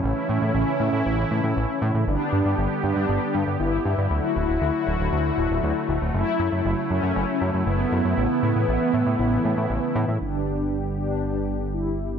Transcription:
Already playing: C#3 A3 C#4
0.04 A1 E3 E4
0.29 A2
0.42 A2
0.55 A1
0.80 A2
0.93 A2
1.06 A1
1.31 A2
1.44 A2
1.57 A1
1.82 A2
1.95 A2
2.07 G1 D3 G3 B3 D4 G4
2.33 G2
2.45 G2
2.58 G1
2.84 G2 D4
2.96 G2
3.09 G1
3.35 G2
3.47 G2
3.60 G1 E4
3.85 G2
3.98 G2
4.11 D2 D3 F#3 A3 F#4
4.36 D1
4.49 D1
4.62 D2
4.87 D1
5.00 D1
5.12 D2
5.38 D1
5.51 D1
5.63 D2
5.89 D1
6.02 D1
6.14 F#1 C#3 E4
6.40 F#2
6.52 F#2
6.65 F#1
6.90 F#2 C#4
7.03 F#2
7.16 F#1
7.41 F#2
7.54 F#2
7.67 F#1 B3
7.92 F#2
8.05 F#2
8.18 A1 E3
8.43 A2
8.56 A2
8.68 A1
8.94 A2
9.06 A2
9.19 A1
9.45 A2
9.57 A2
9.70 A1
9.95 A2
10.08 A2
10.21 G1 D3 G3 B3 D4 G4
10.97 D4
11.73 E4

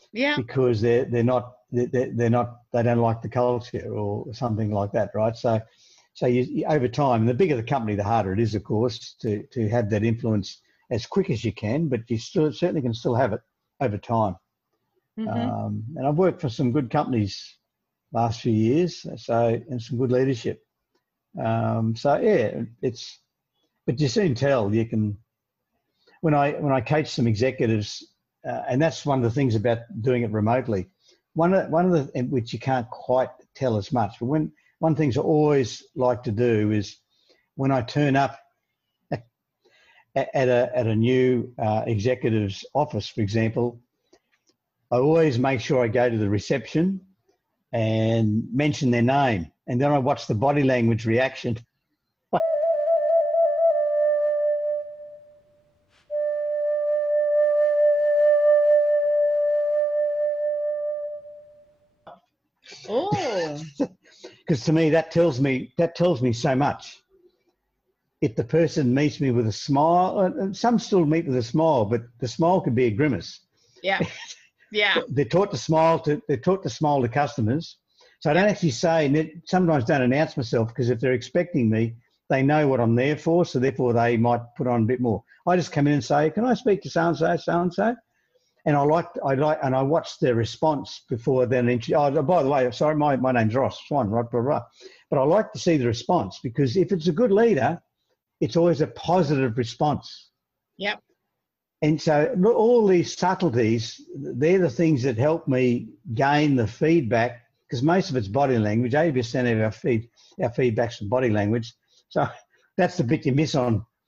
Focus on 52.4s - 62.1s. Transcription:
52.40 E5
52.53 D5
52.62 E5
52.74 D5
52.87 E5
52.97 D5
53.09 E5
53.20 D5
53.33 E5
53.45 D5
53.58 E5
53.70 D5
56.11 D5

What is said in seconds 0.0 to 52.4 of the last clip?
yeah. Because they're they're not they're, they're not they don't like the culture or something like that, right? So so you, over time, the bigger the company, the harder it is, of course, to, to have that influence as quick as you can, but you still certainly can still have it over time. Mm-hmm. Um, and I've worked for some good companies last few years, so and some good leadership. Um, so yeah, it's but you soon tell you can. When I when I coach some executives, uh, and that's one of the things about doing it remotely. One of one of the which you can't quite tell as much, but when one thing I always like to do is when I turn up at, at a, at a new uh, executive's office, for example, I always make sure I go to the reception and mention their name, and then I watch the body language reaction.